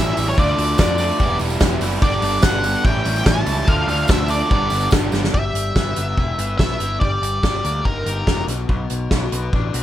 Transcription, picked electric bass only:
0.00 0.12 A1 medium
0.17 0.33 A1 medium
0.38 0.53 D2 medium
0.58 0.74 D2 medium
0.79 1.10 F2 medium
1.20 1.36 E1 loud
1.40 1.56 E1 medium
1.61 1.77 E1 loud
1.80 1.97 F#1 medium
2.02 2.18 G1 medium
2.22 2.38 G1 medium
2.43 2.75 G1 loud
2.84 3.00 A1 medium
3.05 3.21 A1 medium
3.26 3.42 A1 loud
3.46 3.63 C#2 medium
3.68 3.84 D2 medium
3.87 4.04 D2 medium
4.09 4.41 D2 loud
4.51 4.67 G1 medium
4.71 4.87 G1 medium
4.92 5.08 G1 loud
5.12 5.29 G1 medium
5.34 5.51 G1 medium
5.54 5.71 G1 medium
5.75 5.92 G1 medium
5.97 6.13 G1 medium
6.17 6.34 E1 medium
6.38 6.55 G1 medium
6.59 6.76 B1 medium
6.80 6.97 G1 medium
7.01 7.18 G1 medium
7.22 7.39 G1 medium
7.43 7.60 G1 medium
7.65 7.81 D2 medium
7.85 8.02 G1 medium
8.06 8.23 G1 medium
8.27 8.44 F1 medium
8.48 8.64 B1 medium
8.69 8.86 B1 medium
8.90 9.07 B1 medium
9.11 9.28 B1 medium
9.32 9.49 B1 medium
9.53 9.70 A1 medium
9.74 9.82 B1 medium

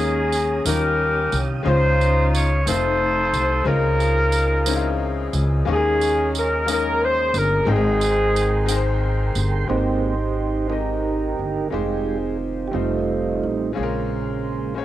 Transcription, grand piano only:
0.00 0.62 D#3 medium
0.00 0.49 G#3 medium
0.00 0.49 A#3 medium
0.00 0.50 C#4 medium
0.00 0.50 D#4 medium
0.00 0.54 A#4 medium
0.65 1.62 D#3 medium
0.65 0.72 F#3 soft
0.65 1.49 C#4 medium
0.65 1.50 D#4 medium
0.65 1.50 F4 medium
0.65 1.51 A#4 medium
0.71 1.52 G3 medium
1.63 2.62 C#3 medium
1.63 2.48 G#3 medium
1.63 2.49 C#4 medium
1.63 2.49 D#4 medium
1.63 2.50 F4 medium
1.67 2.50 C5 medium
2.66 3.50 A3 medium
2.66 3.50 C4 medium
2.66 3.51 D#4 medium
2.66 3.51 F4 medium
2.66 2.74 A#4 medium
2.75 3.55 C5 medium
3.64 4.63 C#3 medium
3.64 4.49 G#3 medium
3.64 4.50 C4 medium
3.64 4.50 C#4 medium
3.64 4.51 D#4 medium
3.64 4.51 A#4 medium
4.66 5.50 G#3 medium
4.66 5.50 C4 medium
4.66 5.51 C#4 medium
4.66 5.51 D#4 medium
4.66 4.74 E4 medium
4.76 5.55 F4 medium
5.65 6.64 D#3 medium
5.65 6.50 G#3 medium
5.65 6.51 A#3 medium
5.65 6.52 C#4 medium
5.65 6.52 D#4 medium
5.65 5.75 G#4 medium
5.76 6.56 A#4 medium
6.65 7.51 G#3 medium
6.65 7.51 A#3 medium
6.65 7.52 C#4 medium
6.65 7.52 D#4 medium
6.65 7.53 D#5 medium
7.65 8.65 G#2 medium
7.65 8.51 G#3 medium
7.65 8.52 C4 medium
7.65 8.52 D#4 medium
7.65 7.75 G#4 medium
7.65 8.53 G5 medium
7.76 8.57 A#4 medium
8.66 9.52 G#3 medium
8.66 9.53 C4 medium
8.66 9.53 D#4 medium
8.66 8.76 A#4 medium
8.66 9.54 G5 medium
8.76 9.57 C5 medium
9.67 10.67 G#2 soft
9.67 10.53 G#3 medium
9.67 10.54 C4 medium
9.67 10.54 D#4 medium
9.67 10.55 G4 medium
9.67 9.77 B4 medium
9.77 10.59 C5 medium
10.68 11.55 G#3 soft
10.68 11.55 C4 soft
10.68 11.56 D#4 soft
10.68 11.56 G4 soft
10.68 11.57 D#5 medium
11.70 12.56 G#3 medium
11.70 12.57 D#4 medium
11.70 12.57 F4 medium
11.70 12.58 G4 medium
11.70 12.58 C5 medium
12.71 13.58 A3 medium
12.71 13.58 C4 soft
12.71 13.59 D#4 soft
12.71 13.59 F4 soft
12.75 13.60 C5 medium
13.73 14.73 A#2 medium
13.73 14.60 G#3 medium
13.73 14.60 C4 medium
13.73 14.61 C#4 medium
13.73 14.61 F4 medium
13.73 13.83 G#4 medium
13.83 14.65 A#4 medium
14.74 14.84 G#3 medium
14.74 14.84 C#4 medium
14.74 14.84 F4 medium
14.74 14.84 C5 medium
14.74 14.84 C#5 medium

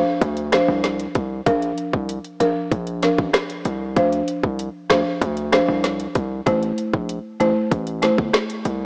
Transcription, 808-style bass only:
0.21 0.60 D2 loud
0.68 1.07 C2 loud
1.15 1.41 C2 medium
1.46 1.72 A#1 loud
1.93 2.19 C2 medium
2.40 2.53 A#1 medium
2.71 3.10 A#1 loud
3.18 3.31 A1 medium
3.65 3.98 C2 loud
3.96 4.22 D2 loud
4.43 4.69 C2 medium
4.90 5.03 D2 loud
5.22 5.60 D2 loud
5.68 6.07 C2 medium
6.15 6.41 C2 loud
6.47 6.72 A1 loud
6.93 7.19 A#1 medium
7.40 7.53 A1 loud
7.72 8.10 A1 loud
8.18 8.31 G1 medium
8.65 8.85 C2 medium

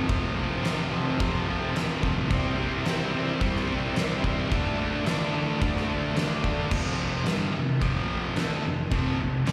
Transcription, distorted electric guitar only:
0.08 0.34 F2 loud
0.08 0.36 C3 loud
0.08 0.37 F3 loud
0.36 0.62 F2 medium
0.36 0.63 C3 medium
0.36 0.64 F3 medium
0.63 0.90 F2 medium
0.63 0.91 C3 loud
0.63 0.92 F3 loud
0.91 1.18 F2 medium
0.91 1.19 C3 medium
0.91 1.19 F3 medium
1.19 1.46 F2 loud
1.19 1.47 C3 loud
1.19 1.48 F3 loud
1.47 1.74 F2 medium
1.47 1.75 C3 loud
1.47 1.76 F3 loud
1.75 2.01 F2 medium
1.75 2.02 C3 medium
1.75 2.03 F3 loud
2.03 2.29 F2 medium
2.03 2.28 C3 medium
2.03 2.29 F3 loud
2.30 2.56 C3 loud
2.30 2.57 G3 loud
2.30 2.58 C4 loud
2.57 2.84 C3 medium
2.57 2.85 G3 medium
2.57 2.86 C4 loud
2.85 3.12 C3 medium
2.85 3.13 G3 medium
2.85 3.14 C4 loud
3.13 3.39 C3 medium
3.13 3.40 G3 loud
3.13 3.41 C4 loud
3.40 3.66 C3 loud
3.40 3.67 G3 loud
3.40 3.69 C4 loud
3.67 3.93 C3 medium
3.67 3.95 G3 loud
3.67 3.95 C4 loud
3.94 4.21 C3 medium
3.94 4.23 G3 loud
3.94 4.24 C4 loud
4.23 4.49 C3 medium
4.23 4.50 G3 medium
4.23 4.50 C4 loud
4.50 4.77 D3 loud
4.50 4.78 A3 loud
4.50 4.79 D4 loud
4.78 5.04 D3 medium
4.78 5.05 A3 medium
4.78 5.06 D4 medium
5.05 5.31 D3 medium
5.05 5.33 A3 medium
5.05 5.33 D4 loud
5.32 5.60 D3 medium
5.32 5.61 A3 medium
5.32 5.61 D4 loud
5.61 5.87 D3 medium
5.61 5.88 A3 medium
5.61 5.89 D4 loud
5.88 6.14 D3 medium
5.88 6.15 A3 loud
5.88 6.16 D4 medium
6.15 6.42 D3 medium
6.15 6.43 A3 medium
6.15 6.44 D4 medium
6.43 6.69 D3 medium
6.43 6.70 A3 medium
6.43 6.70 D4 medium
6.70 7.24 F2 loud
6.70 7.25 C3 loud
6.70 7.26 F3 loud
7.25 7.52 G2 medium
7.25 7.53 D3 loud
7.25 7.53 G3 medium
7.53 7.76 F2 medium
7.53 7.76 C3 medium
7.80 8.35 F2 medium
7.80 8.36 C3 medium
7.80 8.36 F3 loud
8.36 8.63 D3 loud
8.36 8.63 A3 loud
8.36 8.64 D4 loud
8.64 8.86 F2 medium
8.64 8.86 C3 medium
8.91 9.18 F2 loud
8.91 9.18 C3 loud
8.91 9.19 F3 loud
9.19 9.41 F2 medium
9.19 9.41 C3 medium
9.46 9.53 G2 medium
9.46 9.53 D3 medium
9.46 9.53 G3 loud

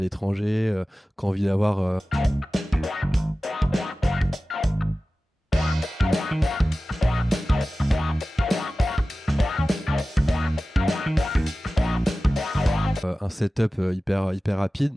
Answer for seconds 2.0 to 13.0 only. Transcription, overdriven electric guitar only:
2.12 2.23 C#4 medium
2.12 2.24 F#4 medium
2.12 2.24 A#4 medium
2.12 2.23 F5 medium
2.24 muted overdriven electric guitar stroke soft
2.42 muted overdriven electric guitar stroke soft
2.54 muted overdriven electric guitar stroke soft
2.73 muted overdriven electric guitar stroke soft
2.83 3.01 C#4 medium
2.83 3.01 F#4 medium
2.83 3.01 A#4 medium
2.83 3.01 D#5 medium
3.02 muted overdriven electric guitar stroke soft
3.43 3.61 C4 medium
3.43 3.61 F#4 medium
3.43 3.61 A#4 medium
3.43 3.62 D#5 medium
3.73 3.90 C4 medium
3.73 3.91 F#4 medium
3.73 3.90 A#4 medium
3.73 3.89 D#5 medium
3.91 muted overdriven electric guitar stroke soft
4.03 4.17 C4 medium
4.03 4.17 F#4 medium
4.03 4.17 A#4 medium
4.03 4.18 F5 medium
4.20 muted overdriven electric guitar stroke soft
4.33 muted overdriven electric guitar stroke soft
4.51 4.62 C4 soft
4.51 4.62 F#4 medium
4.51 4.62 A#4 medium
4.51 4.62 F5 medium
4.63 muted overdriven electric guitar stroke soft
4.81 muted overdriven electric guitar stroke soft
5.52 5.70 C#4 loud
5.52 5.70 F#4 loud
5.52 5.70 A#4 loud
5.52 5.70 D#5 loud
5.71 muted overdriven electric guitar stroke soft
5.83 muted overdriven electric guitar stroke soft
6.00 6.10 C#4 soft
6.00 6.10 F#4 medium
6.00 6.10 A#4 medium
6.00 6.09 F5 medium
6.12 6.29 C#4 medium
6.12 6.30 F#4 medium
6.12 6.30 A#4 medium
6.12 6.30 D#5 loud
6.31 muted overdriven electric guitar stroke soft
6.42 6.56 C#4 medium
6.42 6.56 F#4 medium
6.42 6.56 A#4 medium
6.42 6.56 F5 medium
6.60 muted overdriven electric guitar stroke soft
6.89 muted overdriven electric guitar stroke medium
7.01 7.19 C#4 medium
7.01 7.19 F#4 medium
7.01 7.19 A#4 medium
7.01 7.19 D#5 medium
7.20 muted overdriven electric guitar stroke medium
7.32 muted overdriven electric guitar stroke soft
7.49 7.61 C#4 medium
7.49 7.61 F#4 medium
7.49 7.61 A#4 medium
7.49 7.61 D#5 medium
7.62 muted overdriven electric guitar stroke medium
7.80 muted overdriven electric guitar stroke soft
7.91 8.08 C#4 medium
7.91 8.08 F#4 loud
7.91 8.09 A#4 medium
7.91 8.09 D#5 loud
8.10 muted overdriven electric guitar stroke soft
8.21 muted overdriven electric guitar stroke soft
8.39 8.48 C#4 medium
8.39 8.48 F#4 medium
8.39 8.48 A#4 medium
8.39 8.48 F5 medium
8.51 8.67 C#4 medium
8.51 8.68 F#4 medium
8.51 8.67 A#4 medium
8.51 8.67 D#5 medium
8.68 muted overdriven electric guitar stroke soft
8.79 8.93 C#4 medium
8.79 8.93 F#4 medium
8.79 8.94 A#4 medium
8.79 8.94 F5 medium
8.98 muted overdriven electric guitar stroke soft
9.28 muted overdriven electric guitar stroke soft
9.39 9.61 C#4 medium
9.39 9.58 F#4 medium
9.39 9.57 A#4 loud
9.39 9.56 D#5 loud
9.57 muted overdriven electric guitar stroke soft
9.69 muted overdriven electric guitar stroke soft
9.87 9.98 C#4 medium
9.87 9.99 F#4 medium
9.87 9.99 A#4 medium
9.87 9.99 D#5 loud
9.99 muted overdriven electric guitar stroke soft
10.17 muted overdriven electric guitar stroke soft
10.28 10.45 C#4 loud
10.28 10.46 F#4 medium
10.28 10.46 A#4 loud
10.28 10.45 D#5 loud
10.46 muted overdriven electric guitar stroke soft
10.58 muted overdriven electric guitar stroke soft
10.76 10.86 C#4 soft
10.76 10.86 F#4 medium
10.76 10.85 A#4 medium
10.76 10.85 F5 medium
10.88 11.05 C#4 medium
10.88 11.05 F#4 medium
10.88 11.05 A#4 medium
10.88 11.05 D#5 loud
11.06 muted overdriven electric guitar stroke medium
11.17 11.31 C#4 medium
11.17 11.31 F#4 medium
11.17 11.31 A#4 medium
11.17 11.32 F5 medium
11.35 muted overdriven electric guitar stroke soft
11.65 muted overdriven electric guitar stroke soft
11.77 11.94 C#4 medium
11.77 11.94 F#4 medium
11.77 11.95 A#4 loud
11.77 11.94 D#5 loud
11.95 muted overdriven electric guitar stroke medium
12.07 muted overdriven electric guitar stroke soft
12.25 muted overdriven electric guitar stroke medium
12.36 12.50 C#4 medium
12.36 12.50 F#4 medium
12.36 12.50 A#4 medium
12.36 12.51 D#5 medium
12.55 12.64 C#4 medium
12.55 12.64 F#4 medium
12.55 12.64 A#4 medium
12.55 12.63 D#5 medium
12.66 12.88 C4 loud
12.66 12.85 F#4 loud
12.66 12.85 A#4 loud
12.66 12.84 D#5 loud
12.85 muted overdriven electric guitar stroke soft
12.97 muted overdriven electric guitar stroke soft

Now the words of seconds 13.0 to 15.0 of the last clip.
un setup hyper hyper rapide.